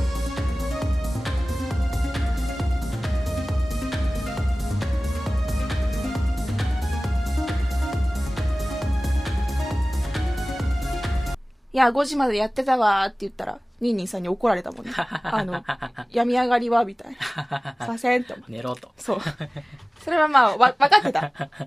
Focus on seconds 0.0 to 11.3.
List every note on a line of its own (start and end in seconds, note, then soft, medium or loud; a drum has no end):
0.00 7.00 C3 medium
0.00 3.45 C#3 medium
0.00 1.69 A#3 medium
0.00 0.33 C#5 loud
0.00 closed hi-hat medium
0.00 shaker soft
0.15 0.31 A#1 medium
0.15 0.19 C4 medium
0.15 open hi-hat loud
0.15 ride medium
0.15 shaker medium
0.26 0.33 C#4 loud
0.26 closed hi-hat medium
0.26 shaker soft
0.37 0.47 F4 medium
0.37 0.67 C#5 loud
0.37 kick loud
0.37 clap loud
0.37 closed hi-hat medium
0.37 ride medium
0.37 shaker soft
0.48 0.56 A#1 medium
0.48 0.55 A#3 medium
0.48 closed hi-hat medium
0.48 shaker soft
0.60 0.75 A#1 medium
0.60 0.63 C4 medium
0.60 open hi-hat loud
0.60 ride medium
0.60 shaker medium
0.71 0.80 C#4 loud
0.71 1.01 D#5 medium
0.71 closed hi-hat medium
0.71 shaker soft
0.82 0.86 F4 medium
0.82 kick loud
0.82 closed hi-hat medium
0.82 ride medium
0.82 shaker soft
0.93 closed hi-hat medium
0.93 shaker soft
1.04 1.12 A#1 loud
1.04 1.08 A#3 medium
1.04 open hi-hat loud
1.04 ride medium
1.04 shaker medium
1.15 1.31 A#2 medium
1.15 1.21 C4 medium
1.15 closed hi-hat medium
1.15 shaker soft
1.26 1.36 C#4 medium
1.26 1.46 C5 loud
1.26 kick loud
1.26 clap loud
1.26 closed hi-hat medium
1.26 ride medium
1.26 shaker soft
1.37 1.44 F4 medium
1.37 closed hi-hat medium
1.37 shaker soft
1.49 1.64 F2 medium
1.49 1.55 A#3 medium
1.49 1.68 C5 medium
1.49 open hi-hat loud
1.49 ride medium
1.49 shaker medium
1.60 1.69 C4 loud
1.60 closed hi-hat medium
1.60 shaker soft
1.71 3.47 G#3 medium
1.71 1.74 A#3 medium
1.71 2.11 F5 loud
1.71 kick loud
1.71 closed hi-hat medium
1.71 ride medium
1.71 shaker soft
1.82 closed hi-hat medium
1.82 shaker soft
1.93 2.09 A#1 loud
1.93 1.97 C4 medium
1.93 kick medium
1.93 open hi-hat loud
1.93 ride medium
1.93 shaker medium
2.04 2.10 C#4 loud
2.04 closed hi-hat medium
2.04 shaker soft
2.15 2.25 F4 medium
2.15 2.45 F5 loud
2.15 kick loud
2.15 clap loud
2.15 closed hi-hat medium
2.15 ride medium
2.15 shaker soft
2.26 2.34 A#1 medium
2.26 2.33 A#3 medium
2.26 closed hi-hat medium
2.26 shaker soft
2.37 2.53 A#1 medium
2.37 2.41 C4 medium
2.37 open hi-hat loud
2.37 ride medium
2.37 shaker medium
2.49 2.58 C#4 loud
2.49 2.78 F5 loud
2.49 closed hi-hat medium
2.49 shaker soft
2.60 2.63 F4 medium
2.60 kick loud
2.60 closed hi-hat medium
2.60 ride medium
2.60 shaker soft
2.71 closed hi-hat medium
2.71 shaker soft
2.82 2.90 A#1 loud
2.82 2.86 A#3 medium
2.82 open hi-hat loud
2.82 ride medium
2.82 shaker medium
2.93 3.09 A#2 medium
2.93 2.99 C4 medium
2.93 clap soft
2.93 closed hi-hat medium
2.93 shaker soft
3.04 3.13 C#4 medium
3.04 3.24 D#5 medium
3.04 kick loud
3.04 clap loud
3.04 closed hi-hat medium
3.04 ride medium
3.04 shaker soft
3.15 3.21 F4 medium
3.15 closed hi-hat medium
3.15 shaker soft
3.26 3.42 F2 medium
3.26 3.33 A#3 medium
3.26 3.46 D#5 loud
3.26 open hi-hat loud
3.26 ride medium
3.26 shaker medium
3.37 3.47 C4 loud
3.37 closed hi-hat medium
3.37 shaker soft
3.48 3.52 G#3 medium
3.48 7.01 G#3 medium
3.48 7.01 A#3 medium
3.48 3.88 D#5 loud
3.48 kick loud
3.48 closed hi-hat medium
3.48 ride medium
3.48 shaker soft
3.60 closed hi-hat medium
3.60 shaker soft
3.71 3.87 G#1 medium
3.71 3.74 A#3 medium
3.71 open hi-hat loud
3.71 ride medium
3.71 shaker medium
3.82 3.88 C4 loud
3.82 closed hi-hat medium
3.82 shaker soft
3.93 4.02 D#4 medium
3.93 4.23 D#5 loud
3.93 kick loud
3.93 clap loud
3.93 closed hi-hat medium
3.93 shaker soft
4.04 4.12 G#1 medium
4.04 4.10 G#3 medium
4.04 closed hi-hat medium
4.04 shaker soft
4.15 4.31 G#1 medium
4.15 4.19 A#3 medium
4.15 open hi-hat loud
4.15 ride medium
4.15 shaker medium
4.26 4.36 C4 loud
4.26 4.56 F5 medium
4.26 closed hi-hat medium
4.26 shaker soft
4.37 4.41 D#4 medium
4.37 kick loud
4.37 closed hi-hat medium
4.37 ride medium
4.37 shaker soft
4.49 closed hi-hat medium
4.49 shaker soft
4.60 4.68 G#1 loud
4.60 4.63 G#3 medium
4.60 open hi-hat loud
4.60 ride medium
4.60 shaker medium
4.71 4.87 G#2 medium
4.71 4.77 A#3 medium
4.71 closed hi-hat medium
4.71 shaker soft
4.82 4.91 C4 medium
4.82 5.02 C#5 medium
4.82 kick loud
4.82 clap loud
4.82 closed hi-hat medium
4.82 ride medium
4.82 shaker soft
4.93 4.99 D#4 medium
4.93 closed hi-hat medium
4.93 shaker soft
5.04 5.20 D#2 medium
5.04 5.10 G#3 medium
5.04 5.24 C#5 loud
5.04 open hi-hat loud
5.04 ride medium
5.04 shaker medium
5.15 5.25 A#3 loud
5.15 closed hi-hat soft
5.15 shaker soft
5.26 5.30 G#3 medium
5.26 5.66 D#5 loud
5.26 kick loud
5.26 closed hi-hat medium
5.26 ride medium
5.26 shaker soft
5.37 closed hi-hat medium
5.37 shaker soft
5.48 5.64 G#1 loud
5.48 5.52 A#3 medium
5.48 kick medium
5.48 open hi-hat loud
5.48 ride medium
5.48 shaker medium
5.60 5.66 C4 loud
5.60 closed hi-hat medium
5.60 shaker soft
5.71 5.80 D#4 medium
5.71 6.01 D#5 loud
5.71 kick loud
5.71 clap loud
5.71 closed hi-hat medium
5.71 shaker soft
5.82 5.90 G#1 medium
5.82 5.88 G#3 medium
5.82 closed hi-hat medium
5.82 shaker soft
5.93 6.09 G#1 medium
5.93 5.97 A#3 medium
5.93 open hi-hat loud
5.93 ride medium
5.93 shaker medium
6.04 6.13 C4 loud
6.04 6.34 F5 medium
6.04 closed hi-hat medium
6.04 shaker soft
6.15 6.19 D#4 medium
6.15 kick loud
6.15 closed hi-hat medium
6.15 ride medium
6.15 shaker soft
6.26 closed hi-hat soft
6.26 shaker soft
6.37 6.45 G#1 loud
6.37 6.41 G#3 medium
6.37 open hi-hat loud
6.37 ride medium
6.37 shaker medium
6.48 6.64 G#2 medium
6.48 6.55 A#3 medium
6.48 clap soft
6.48 closed hi-hat medium
6.48 shaker soft
6.60 6.69 C4 medium
6.60 6.80 F#5 medium
6.60 kick loud
6.60 clap loud
6.60 closed hi-hat medium
6.60 shaker soft
6.71 6.77 D#4 medium
6.71 closed hi-hat medium
6.71 shaker soft
6.82 6.98 D#2 medium
6.82 6.88 G#3 medium
6.82 7.02 G#5 loud
6.82 open hi-hat loud
6.82 ride medium
6.82 shaker medium
6.93 7.02 A#3 loud
6.93 closed hi-hat soft
6.93 shaker soft
7.04 10.56 C#3 medium
7.04 7.08 G#3 medium
7.04 11.35 C#4 medium
7.04 10.56 D#4 medium
7.04 11.35 F4 medium
7.04 11.35 G#4 medium
7.04 7.44 F5 loud
7.04 kick loud
7.04 closed hi-hat medium
7.04 ride medium
7.04 shaker soft
7.15 closed hi-hat soft
7.15 shaker soft
7.26 7.42 C#2 medium
7.26 7.30 C#4 medium
7.26 open hi-hat loud
7.26 ride medium
7.26 shaker medium
7.37 7.44 D#4 loud
7.37 closed hi-hat medium
7.37 shaker soft
7.48 7.58 F4 medium
7.48 7.78 F5 loud
7.48 kick loud
7.48 clap loud
7.48 closed hi-hat medium
7.48 ride medium
7.48 shaker soft
7.60 7.68 C#2 medium
7.60 7.66 G#3 medium
7.60 closed hi-hat medium
7.60 shaker soft
7.71 7.87 C#2 medium
7.71 7.74 C#4 medium
7.71 open hi-hat loud
7.71 ride medium
7.71 shaker medium
7.82 7.91 D#4 loud
7.82 8.12 F5 medium
7.82 closed hi-hat medium
7.82 shaker soft
7.93 7.97 F4 medium
7.93 kick loud
7.93 closed hi-hat medium
7.93 ride medium
7.93 shaker soft
8.04 closed hi-hat medium
8.04 shaker soft
8.15 8.23 C#2 loud
8.15 8.19 G#3 medium
8.15 open hi-hat loud
8.15 ride medium
8.15 shaker medium
8.26 8.42 G#1 medium
8.26 8.33 C#4 medium
8.26 closed hi-hat medium
8.26 shaker soft
8.37 8.47 D#4 medium
8.37 8.57 D#5 medium
8.37 kick loud
8.37 clap loud
8.37 closed hi-hat medium
8.37 shaker soft
8.48 8.55 F4 medium
8.48 closed hi-hat medium
8.48 shaker soft
8.60 8.75 G#1 medium
8.60 8.66 G#3 medium
8.60 8.80 D#5 loud
8.60 open hi-hat loud
8.60 ride medium
8.60 shaker medium
8.71 8.80 C#4 loud
8.71 closed hi-hat soft
8.71 shaker soft
8.82 8.86 G#3 medium
8.82 9.22 G#5 loud
8.82 kick loud
8.82 closed hi-hat medium
8.82 ride medium
8.82 shaker soft
8.93 closed hi-hat medium
8.93 shaker soft
9.04 9.20 C#2 loud
9.04 9.08 C#4 medium
9.04 kick medium
9.04 open hi-hat loud
9.04 ride medium
9.04 shaker medium
9.15 9.21 D#4 loud
9.15 closed hi-hat medium
9.15 shaker soft
9.26 9.36 F4 medium
9.26 9.56 G#5 loud
9.26 kick loud
9.26 clap loud
9.26 closed hi-hat medium
9.26 ride medium
9.26 shaker soft
9.37 9.45 C#2 medium
9.37 9.44 G#3 medium
9.37 closed hi-hat medium
9.37 shaker soft
9.49 9.64 C#2 medium
9.49 9.52 C#4 medium
9.49 open hi-hat medium
9.49 ride medium
9.49 shaker medium
9.60 9.69 D#4 loud
9.60 9.90 A#5 medium
9.60 closed hi-hat medium
9.60 shaker soft
9.71 9.74 F4 medium
9.71 kick loud
9.71 closed hi-hat medium
9.71 ride medium
9.71 shaker soft
9.82 closed hi-hat medium
9.82 shaker soft
9.93 10.01 C#2 loud
9.93 9.97 G#3 medium
9.93 open hi-hat loud
9.93 ride medium
9.93 shaker medium
10.04 10.20 G#1 medium
10.04 10.10 C#4 medium
10.04 clap soft
10.04 closed hi-hat medium
10.04 shaker soft
10.15 10.25 D#4 medium
10.15 10.35 F#5 medium
10.15 kick loud
10.15 clap loud
10.15 closed hi-hat medium
10.15 ride medium
10.15 shaker soft
10.26 10.33 F4 medium
10.26 closed hi-hat medium
10.26 shaker soft
10.37 10.53 G#1 medium
10.37 10.44 G#3 medium
10.37 10.57 F#5 loud
10.37 open hi-hat medium
10.37 ride medium
10.37 shaker medium
10.48 10.58 C#4 loud
10.48 closed hi-hat medium
10.48 shaker soft
10.60 11.35 F#3 medium
10.60 10.63 A#3 medium
10.60 11.35 A#4 medium
10.60 11.00 F5 loud
10.60 kick loud
10.60 closed hi-hat medium
10.60 ride medium
10.60 shaker soft
10.71 closed hi-hat medium
10.71 shaker soft
10.82 10.98 F#1 loud
10.82 10.86 C#4 medium
10.82 open hi-hat loud
10.82 ride medium
10.82 shaker medium
10.93 10.99 F4 loud
10.93 closed hi-hat medium
10.93 shaker soft
11.04 11.13 F#4 medium
11.04 11.34 F5 loud
11.04 kick loud
11.04 clap loud
11.04 closed hi-hat medium
11.04 ride medium
11.04 shaker soft
11.15 11.23 F#1 medium
11.15 11.21 A#3 medium
11.15 closed hi-hat medium
11.15 shaker soft
11.26 11.35 F#1 medium
11.26 11.30 C#4 medium
11.26 open hi-hat medium
11.26 ride medium
11.26 shaker medium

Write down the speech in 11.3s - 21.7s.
いや、5時までやってたわーって言ったら、ニンニンさんに怒られたもんね。あの、病み上がりはみたいな。させんって思って。寝ろと。そう。それはまあ、わ、分かってた。